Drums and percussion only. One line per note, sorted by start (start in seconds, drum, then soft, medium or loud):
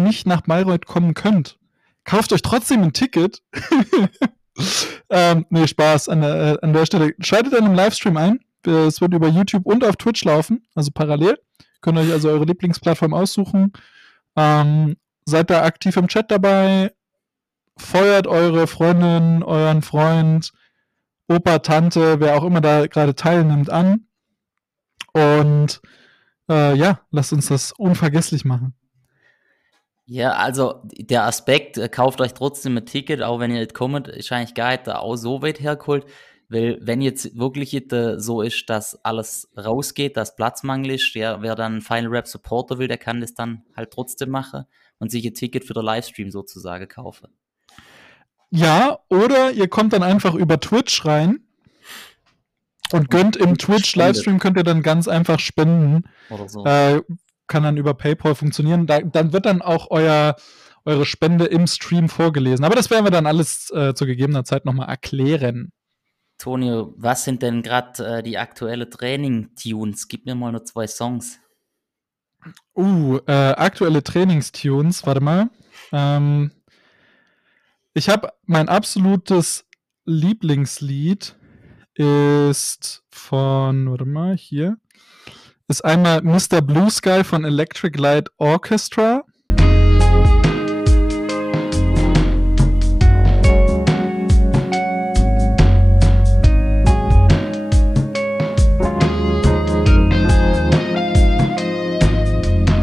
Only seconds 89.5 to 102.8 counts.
89.58 snare loud
89.58 closed hi-hat medium
89.58 shaker soft
90.00 closed hi-hat medium
90.00 shaker medium
90.25 kick loud
90.25 shaker soft
90.44 snare loud
90.44 closed hi-hat medium
90.44 shaker soft
90.68 closed hi-hat soft
90.86 kick loud
90.86 closed hi-hat medium
90.86 shaker medium
91.10 closed hi-hat soft
91.10 shaker medium
91.29 closed hi-hat medium
91.29 shaker soft
91.54 snare soft
91.72 closed hi-hat medium
91.72 shaker loud
91.96 snare soft
91.96 shaker medium
92.15 snare loud
92.15 closed hi-hat medium
92.15 shaker soft
92.58 closed hi-hat medium
92.58 low conga medium
92.58 shaker medium
92.81 closed hi-hat soft
92.81 shaker medium
93.01 kick loud
93.01 closed hi-hat medium
93.01 shaker soft
93.25 snare soft
93.44 kick loud
93.44 closed hi-hat medium
93.44 shaker loud
93.68 shaker soft
93.87 snare loud
93.87 closed hi-hat loud
93.87 shaker soft
94.29 kick loud
94.29 closed hi-hat medium
94.29 shaker medium
94.54 snare soft
94.54 low conga medium
94.54 shaker medium
94.73 closed hi-hat medium
94.73 shaker soft
95.15 closed hi-hat medium
95.15 shaker loud
95.39 shaker medium
95.58 snare loud
95.58 closed hi-hat medium
95.58 shaker soft
96.01 snare medium
96.01 closed hi-hat medium
96.01 shaker loud
96.25 shaker medium
96.43 kick loud
96.43 closed hi-hat medium
96.43 shaker soft
96.86 kick loud
96.86 closed hi-hat medium
96.86 shaker medium
97.10 kick loud
97.10 shaker soft
97.30 snare loud
97.30 closed hi-hat medium
97.30 shaker soft
97.53 closed hi-hat soft
97.72 kick medium
97.72 closed hi-hat medium
97.72 shaker medium
97.96 closed hi-hat soft
97.96 low conga medium
97.96 shaker medium
98.15 closed hi-hat medium
98.15 shaker soft
98.40 snare medium
98.57 kick medium
98.57 closed hi-hat medium
98.57 shaker loud
98.83 shaker medium
99.01 snare loud
99.01 closed hi-hat medium
99.01 shaker soft
99.43 closed hi-hat medium
99.43 low conga medium
99.43 shaker loud
99.67 closed hi-hat soft
99.67 shaker medium
99.86 kick loud
99.86 closed hi-hat medium
99.86 shaker soft
100.11 snare soft
100.29 kick medium
100.29 closed hi-hat medium
100.29 shaker medium
100.54 shaker soft
100.72 snare loud
100.72 closed hi-hat medium
100.72 shaker soft
101.15 kick loud
101.15 closed hi-hat medium
101.15 shaker loud
101.39 snare soft
101.39 low conga medium
101.39 shaker soft
101.58 closed hi-hat medium
101.58 shaker soft
102.01 snare loud
102.01 closed hi-hat medium
102.01 shaker medium
102.26 shaker soft
102.43 closed hi-hat medium
102.43 shaker soft
102.67 snare loud
102.67 closed hi-hat medium